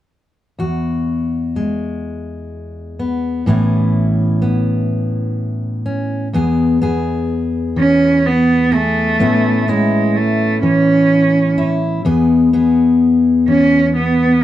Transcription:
0.59 3.46 E2 soft
0.59 3.40 F#4 soft
1.56 3.41 G#3 soft
2.99 3.48 B3 soft
3.46 6.33 A2 medium
3.46 6.27 E3 soft
3.46 4.41 B3 soft
3.46 5.84 C#4 soft
3.46 6.35 E4 medium
4.42 6.27 B3 soft
5.86 6.27 C#4 soft
6.33 9.20 E2 medium
6.33 6.81 B3 soft
6.33 6.81 G#4 soft
6.82 9.20 B3 soft
6.82 8.71 G#4 soft
7.76 10.62 E3 soft
7.76 8.27 C#4 medium
8.26 8.75 B3 medium
8.72 9.70 A3 medium
8.72 9.14 G#4 soft
9.19 12.05 A2 medium
9.19 9.67 B3 soft
9.19 9.68 C#4 soft
9.19 9.69 E4 medium
9.68 10.17 G#3 medium
9.68 12.05 B3 soft
9.68 12.00 C#4 soft
9.68 11.56 E4 soft
10.16 10.63 A3 medium
10.63 11.99 E3 soft
10.63 11.66 C#4 medium
11.58 12.05 E4 medium
12.05 14.44 E2 medium
12.05 12.53 B3 medium
12.05 12.53 G#4 medium
12.53 14.44 B3 soft
12.53 14.42 G#4 medium
13.48 14.44 E3 soft
13.48 13.92 C#4 medium
13.96 14.44 B3 medium

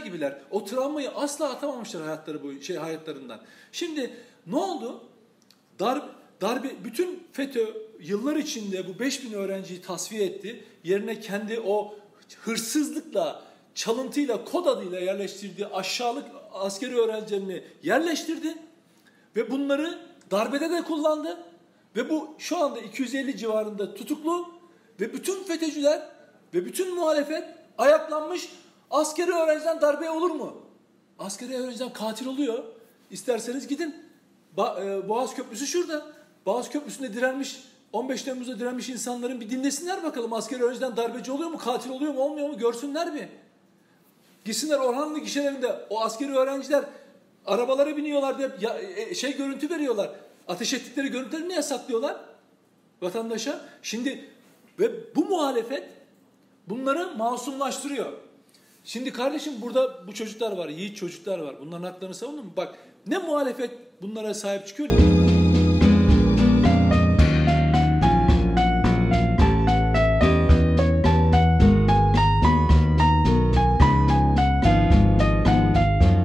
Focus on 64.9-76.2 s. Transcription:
64.90 65.01 F#3 soft
64.90 65.78 B3 medium
64.90 65.01 C#4 soft
64.90 65.78 D#4 medium
64.90 65.01 F4 medium
64.90 65.78 G#4 medium
64.90 65.01 A#4 medium
64.90 65.01 D#5 medium
64.90 65.01 F5 loud
64.90 66.06 F5 medium
64.90 66.07 D#6 medium
64.98 65.77 F2 loud
64.98 65.82 F3 medium
64.98 65.77 G#3 soft
64.98 65.78 B3 soft
64.98 65.78 D#4 medium
64.98 66.07 B4 medium
64.98 67.17 G#5 medium
64.98 kick medium
64.98 cross-stick medium
64.98 snare soft
65.02 65.79 B4 medium
65.26 snare soft
65.53 snare soft
65.81 66.07 F2 medium
65.81 66.33 G#3 medium
65.81 66.33 B3 medium
65.81 66.33 D4 medium
65.81 kick soft
65.81 cross-stick medium
65.81 snare soft
66.08 66.60 A#1 medium
66.08 67.17 A#2 medium
66.08 66.87 G#3 soft
66.08 66.88 B3 soft
66.08 66.88 D4 soft
66.08 67.17 B4 medium
66.08 67.18 A#5 medium
66.08 67.17 D6 medium
66.08 kick medium
66.08 snare soft
66.36 67.15 G#3 medium
66.36 67.16 B3 medium
66.36 67.16 D4 medium
66.36 snare soft
66.64 67.16 F2 loud
66.64 66.93 F5 medium
66.64 cross-stick medium
66.64 snare soft
66.91 67.42 D#5 medium
66.91 kick soft
66.91 snare soft
67.19 67.97 D#2 loud
67.19 68.27 D#3 medium
67.19 67.97 F#3 soft
67.19 67.98 C#4 soft
67.19 67.98 F4 medium
67.19 kick medium
67.19 snare soft
67.19 crash medium
67.47 67.75 F5 medium
67.47 snare soft
67.73 68.02 F#5 medium
67.73 cross-stick medium
67.73 snare soft
68.01 68.27 A#1 medium
68.01 68.80 F#3 medium
68.01 68.80 C#4 medium
68.01 68.81 F4 medium
68.01 68.53 G#5 loud
68.01 kick soft
68.01 snare soft
68.28 68.80 A#1 medium
68.28 69.37 A#2 medium
68.28 kick medium
68.28 cross-stick medium
68.28 snare soft
68.56 69.14 F#5 loud
68.56 snare soft
68.84 69.35 A#1 medium
68.84 69.35 F#3 medium
68.84 69.35 C#4 medium
68.84 69.35 F4 medium
68.84 snare soft
69.11 69.37 F5 medium
69.11 kick soft
69.11 snare soft
69.38 70.18 A1 medium
69.38 70.47 A3 medium
69.38 70.18 C#4 medium
69.38 70.18 G4 medium
69.38 70.18 B4 medium
69.38 69.69 A5 medium
69.38 kick medium
69.38 cross-stick medium
69.38 snare soft
69.67 69.95 F#5 medium
69.67 snare soft
69.94 70.23 E5 medium
69.94 snare soft
70.21 70.47 E2 medium
70.21 71.01 C#4 medium
70.21 71.01 G4 medium
70.21 71.01 B4 medium
70.21 70.78 D#5 loud
70.21 kick soft
70.21 cross-stick medium
70.21 snare soft
70.49 71.01 E2 medium
70.49 71.57 E3 medium
70.49 kick medium
70.49 snare soft
70.76 71.06 C#5 medium
70.76 snare soft
71.04 71.56 E2 medium
71.04 71.41 C#4 medium
71.04 71.41 G4 medium
71.04 71.41 B4 medium
71.04 71.34 A5 medium
71.04 cross-stick medium
71.04 snare soft
71.31 71.84 F#5 medium
71.31 kick soft
71.31 snare soft
71.59 72.39 G#1 loud
71.59 72.68 G#3 medium
71.59 72.15 B3 medium
71.59 72.15 F#4 medium
71.59 72.15 A#4 medium
71.59 kick medium
71.59 snare soft
71.87 72.16 G#5 medium
71.87 snare soft
72.14 72.42 A#5 loud
72.14 cross-stick medium
72.14 snare soft
72.42 72.68 D#2 medium
72.42 73.21 B3 medium
72.42 73.22 F#4 medium
72.42 73.00 B5 loud
72.42 kick soft
72.42 snare soft
72.69 73.21 D#2 medium
72.69 73.79 D#3 medium
72.69 kick medium
72.69 cross-stick medium
72.69 snare soft
72.97 73.50 A#5 loud
72.97 snare soft
73.24 73.77 B1 medium
73.24 73.76 B3 medium
73.24 73.77 F#4 medium
73.24 73.77 A#4 medium
73.24 snare soft
73.52 kick soft
73.52 snare soft
73.56 73.83 G#5 medium
73.80 74.59 C#2 loud
73.80 74.88 C#3 medium
73.80 74.35 F3 soft
73.80 74.36 B3 medium
73.80 74.36 D#4 medium
73.80 74.10 B5 loud
73.80 kick medium
73.80 cross-stick medium
73.80 snare soft
74.07 74.37 G#5 medium
74.07 snare soft
74.35 74.62 F#5 medium
74.35 snare soft
74.62 74.89 G#1 medium
74.62 75.42 F3 medium
74.62 75.42 B3 medium
74.62 75.43 D#4 medium
74.62 75.21 F5 medium
74.62 kick soft
74.62 cross-stick medium
74.62 snare soft
74.90 75.42 G#1 medium
74.90 75.98 G#2 medium
74.90 kick medium
74.90 snare soft
75.18 75.48 D#5 medium
75.18 snare soft
75.45 75.97 G#1 medium
75.45 75.81 F3 medium
75.45 75.81 B3 medium
75.45 75.82 D#4 medium
75.45 75.75 F#5 medium
75.45 cross-stick medium
75.45 snare soft
75.73 76.25 F5 medium
75.73 kick soft
75.73 snare soft
76.00 76.25 F#2 medium
76.00 76.25 F#2 soft
76.00 76.25 F3 medium
76.00 76.25 A#3 medium
76.00 76.25 D#4 medium
76.00 kick medium
76.00 snare soft

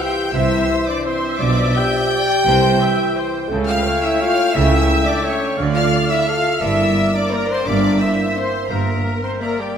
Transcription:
0.00 0.32 E3 medium
0.00 0.35 G4 loud
0.00 0.33 C5 medium
0.00 0.34 E5 medium
0.00 0.33 G5 loud
0.00 0.34 G5 loud
0.00 0.34 G6 loud
0.32 0.63 C2 loud
0.32 0.63 C3 medium
0.32 1.03 E3 medium
0.32 0.88 E4 loud
0.32 1.04 C5 medium
0.32 1.04 C5 loud
0.32 0.85 E5 loud
0.32 0.88 E5 medium
0.32 0.88 E5 loud
0.32 0.87 E6 loud
0.86 1.06 D4 medium
0.86 1.06 D5 loud
0.86 1.05 D5 medium
0.86 0.96 D5 loud
0.86 1.05 D6 loud
1.04 1.39 E3 medium
1.04 1.41 C4 loud
1.04 1.38 C5 medium
1.04 1.41 C5 loud
1.04 1.39 C5 medium
1.04 2.12 E5 loud
1.04 1.39 C6 loud
1.38 1.70 B1 loud
1.38 1.70 B2 loud
1.38 1.75 F3 medium
1.38 1.76 D4 loud
1.38 1.76 D5 medium
1.38 1.76 D5 loud
1.38 1.75 D5 medium
1.38 1.77 D5 loud
1.38 1.77 D6 loud
1.74 2.22 F3 medium
1.74 3.51 G4 loud
1.74 2.22 D5 medium
1.74 3.46 G5 loud
1.74 3.50 G5 loud
1.74 3.47 G5 loud
1.74 3.50 G6 loud
2.12 2.46 D5 loud
2.46 2.75 C2 loud
2.46 2.75 C3 loud
2.46 3.51 E3 medium
2.46 2.80 C5 loud
2.46 3.46 G5 medium
2.80 3.16 E5 loud
3.16 3.50 C5 loud
3.49 3.79 C#2 loud
3.49 3.79 C#3 loud
3.49 4.54 A3 medium
3.49 3.84 A4 medium
3.49 4.52 G5 loud
3.66 4.00 F4 loud
3.66 4.00 F5 loud
3.66 4.01 F5 loud
3.66 4.05 F5 loud
3.66 4.01 F6 loud
3.85 4.55 C#5 loud
4.03 4.21 E4 medium
4.03 4.21 E5 medium
4.03 4.21 E5 loud
4.03 4.21 E6 loud
4.20 4.55 F4 loud
4.20 4.52 F5 loud
4.20 4.53 F5 loud
4.20 4.54 F5 loud
4.20 4.54 F6 loud
4.53 4.83 C#2 loud
4.53 4.83 C#3 loud
4.53 5.22 A3 medium
4.53 5.06 E4 loud
4.53 5.07 E5 loud
4.53 5.06 E5 loud
4.53 5.58 E5 loud
4.53 5.23 G5 medium
4.53 5.06 E6 loud
5.05 5.24 D4 loud
5.05 5.25 D5 loud
5.05 5.24 D5 medium
5.05 5.24 D5 loud
5.05 5.25 D6 loud
5.23 5.57 A3 medium
5.23 5.57 C#4 medium
5.23 5.58 C#5 loud
5.23 5.57 C#5 medium
5.23 5.58 C#5 medium
5.23 5.56 G5 medium
5.23 5.58 C#6 loud
5.57 5.86 D2 loud
5.57 5.86 D3 medium
5.57 6.26 A3 medium
5.57 6.26 D5 loud
5.57 6.26 F5 medium
5.74 6.07 F4 loud
5.74 6.07 F5 loud
5.74 6.11 F5 loud
5.74 6.07 F5 loud
5.74 6.08 F6 loud
6.09 6.27 E4 loud
6.09 6.27 E5 medium
6.09 6.27 E5 loud
6.09 6.28 E5 loud
6.09 6.28 E6 loud
6.27 6.60 A3 medium
6.27 6.61 F4 loud
6.27 6.96 A4 medium
6.27 6.59 F5 loud
6.27 6.60 F5 loud
6.27 6.61 F5 loud
6.27 6.63 F5 medium
6.27 6.61 F6 loud
6.60 6.90 G1 loud
6.60 6.90 G2 medium
6.60 7.30 A#3 medium
6.60 7.14 E4 loud
6.60 7.32 D5 medium
6.60 7.16 E5 loud
6.60 7.14 E5 loud
6.60 7.14 E6 loud
6.95 7.32 A#4 medium
7.13 7.32 D4 loud
7.13 7.32 D5 medium
7.13 7.32 D5 loud
7.13 7.35 D5 loud
7.13 7.33 D6 loud
7.32 7.49 A#3 loud
7.32 7.65 A#3 medium
7.32 7.49 A#4 loud
7.32 7.50 A#4 loud
7.32 7.51 A#4 loud
7.32 7.67 D5 medium
7.32 7.66 D5 medium
7.32 7.50 A#5 loud
7.48 7.66 C4 loud
7.48 7.65 C5 medium
7.48 7.68 C5 loud
7.48 7.66 C5 loud
7.48 7.66 C6 loud
7.65 7.95 G1 loud
7.65 7.94 G2 medium
7.65 7.99 A#3 medium
7.65 8.00 D4 loud
7.65 8.00 A#4 medium
7.65 7.99 D5 loud
7.65 8.02 D5 loud
7.65 8.00 D5 loud
7.65 8.00 E5 medium
7.65 8.00 D6 loud
7.99 8.69 A#3 medium
7.99 8.37 E4 medium
7.99 8.70 C5 medium
7.99 8.36 E5 medium
7.99 8.69 E5 medium
7.99 8.36 E5 medium
7.99 8.38 E5 medium
7.99 8.36 E6 loud
8.35 8.70 C4 loud
8.35 8.70 C5 medium
8.35 8.70 C5 loud
8.35 8.70 C6 loud
8.69 8.99 G1 medium
8.69 8.99 G2 medium
8.69 9.14 A#3 medium
8.69 9.22 A#3 medium
8.69 9.23 A#4 medium
8.69 9.40 A#4 medium
8.69 9.25 A#4 medium
8.69 9.14 E5 medium
8.69 9.23 A#5 medium
9.22 9.40 C4 medium
9.22 9.41 C5 medium
9.22 9.31 C6 medium
9.40 9.77 A#3 medium
9.40 9.59 A#3 medium
9.40 9.58 A#4 medium
9.40 9.60 A#4 medium
9.40 9.62 A#4 medium
9.40 9.77 D5 medium
9.40 9.62 E5 medium
9.40 9.59 A#5 medium
9.58 9.77 G3 medium
9.58 9.76 G4 medium
9.58 9.77 G4 medium
9.58 9.77 D5 medium
9.58 9.77 G5 medium

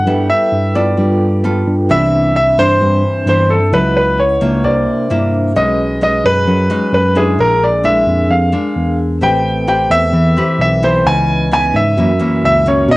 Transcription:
0.00 0.03 E4 soft
0.00 0.94 E4 medium
0.00 0.05 A4 soft
0.00 0.07 B4 soft
0.00 0.26 F#5 medium
0.00 0.09 G5 soft
0.05 0.28 G2 medium
0.05 0.96 G3 medium
0.05 0.52 B3 medium
0.05 0.52 E4 medium
0.05 0.95 A4 soft
0.05 0.52 A4 medium
0.05 0.96 B4 soft
0.05 0.97 G5 medium
0.30 0.76 E5 medium
0.52 0.94 G2 medium
0.75 1.40 B3 medium
0.75 1.40 F4 medium
0.75 1.40 A4 medium
0.75 1.40 D5 medium
0.95 1.62 G2 medium
0.95 1.87 G3 medium
0.95 1.86 F4 soft
0.95 1.87 A4 soft
0.99 1.88 B4 soft
0.99 1.89 G5 soft
1.44 1.73 B3 medium
1.44 1.73 F4 medium
1.44 1.74 A4 medium
1.67 1.88 G2 medium
1.87 2.54 C2 medium
1.87 2.78 C3 medium
1.87 2.35 E3 soft
1.87 2.35 B3 soft
1.87 3.69 C4 soft
1.87 3.67 D4 soft
1.87 2.35 D4 medium
1.87 3.68 B5 soft
1.91 2.35 E5 loud
2.36 2.59 E5 medium
2.58 2.79 G2 medium
2.58 3.23 E3 medium
2.58 3.23 D4 medium
2.58 3.27 C5 loud
2.81 3.02 G2 medium
2.81 3.70 G2 medium
3.27 3.69 G2 medium
3.27 3.56 E3 medium
3.27 3.57 B3 medium
3.27 3.57 D4 medium
3.27 3.49 C5 medium
3.50 3.73 A4 medium
3.70 4.37 C#2 medium
3.70 4.62 C#3 medium
3.70 4.18 F#3 medium
3.70 4.18 B3 medium
3.70 4.61 E4 soft
3.70 4.18 E4 medium
3.70 4.62 B4 soft
3.70 4.63 D#5 soft
3.74 3.95 B4 medium
3.74 4.64 F#5 soft
3.97 4.17 B4 medium
4.20 4.66 C#5 medium
4.41 4.63 C#2 medium
4.41 5.06 A#3 medium
4.41 5.06 D4 medium
4.41 5.07 E4 medium
4.61 4.85 C2 medium
4.61 5.53 C3 medium
4.61 5.52 D4 soft
4.61 5.53 A#4 soft
4.61 5.29 D5 medium
4.65 5.54 C5 soft
4.65 5.55 E5 medium
5.10 5.53 G2 medium
5.10 5.52 A#3 medium
5.10 5.52 D4 medium
5.10 5.52 E4 medium
5.52 6.20 B1 medium
5.52 6.45 B2 medium
5.52 5.98 G#3 medium
5.52 7.33 C#4 soft
5.52 7.34 G#4 soft
5.52 7.35 B4 soft
5.56 5.98 C#4 medium
5.56 5.98 D#4 medium
5.56 5.99 D#5 medium
5.56 7.36 D#5 soft
6.01 6.66 G#3 medium
6.01 6.67 C#4 medium
6.01 6.67 D#4 medium
6.01 6.24 D#5 medium
6.24 6.46 F#2 medium
6.24 6.93 B4 loud
6.47 6.68 F#2 medium
6.47 7.36 F#3 medium
6.70 7.12 G#3 medium
6.70 7.12 C#4 medium
6.70 7.13 D#4 medium
6.93 7.35 F#2 medium
6.93 7.17 B4 medium
7.15 7.81 G#3 medium
7.15 7.81 D4 medium
7.15 7.81 E4 medium
7.15 7.40 G#4 medium
7.36 8.03 A#1 medium
7.36 8.28 A#2 medium
7.36 9.17 D4 soft
7.36 9.18 G#4 soft
7.40 9.19 A#4 soft
7.40 7.63 A#4 loud
7.40 9.20 E6 medium
7.63 7.86 D5 medium
7.83 8.49 G#3 medium
7.83 8.49 D4 medium
7.83 8.49 E4 medium
7.83 8.32 E5 medium
8.07 8.28 F2 medium
8.30 8.51 F2 medium
8.30 8.95 F5 medium
8.52 9.18 G#3 medium
8.52 9.18 D4 medium
8.76 9.19 E2 medium
9.19 9.86 A1 medium
9.19 10.11 A3 medium
9.19 11.00 C4 soft
9.19 9.64 C4 medium
9.19 9.64 G4 medium
9.19 11.01 A4 soft
9.19 9.64 B4 medium
9.23 11.02 B4 soft
9.23 9.67 G5 loud
9.23 11.03 G5 soft
9.67 10.13 C4 medium
9.67 10.13 G4 medium
9.67 10.13 B4 medium
9.67 9.92 G5 medium
9.90 10.12 E2 medium
9.90 10.60 E5 loud
10.13 10.34 E2 medium
10.13 10.81 E3 medium
10.37 10.79 C4 medium
10.37 10.79 G4 medium
10.37 10.79 B4 medium
10.59 11.01 B1 medium
10.59 10.84 E5 loud
10.83 11.47 E3 medium
10.83 11.48 B3 medium
10.83 11.48 D#4 medium
10.83 11.07 C5 medium
11.02 11.70 C#2 medium
11.02 11.95 C#3 medium
11.02 11.93 C#4 soft
11.07 11.96 B4 soft
11.07 11.96 D#5 medium
11.07 11.52 G#5 loud
11.51 11.82 E3 medium
11.51 11.82 B3 medium
11.51 11.82 D#4 medium
11.51 11.73 G#5 loud
11.74 11.95 G#2 medium
11.74 12.44 E5 loud
11.94 12.86 F#2 medium
11.94 12.10 E3 medium
11.94 12.85 C#4 soft
11.94 12.86 F#4 soft
11.98 12.19 F#2 medium
11.98 12.11 A#3 medium
11.98 12.11 C#4 medium
11.98 12.87 A#4 soft
11.98 12.88 E5 medium
12.19 12.62 E3 medium
12.19 12.62 A#3 medium
12.19 12.62 C#4 medium
12.43 12.85 C#2 medium
12.43 12.65 E5 loud
12.66 12.96 D#3 medium
12.66 12.96 A#3 medium
12.66 12.96 C#4 medium
12.66 12.90 C#5 medium
12.86 12.96 B2 loud
12.86 12.96 B2 medium
12.86 12.96 B3 soft
12.86 12.96 C#4 soft
12.86 12.96 A#5 soft
12.91 12.96 D#5 loud

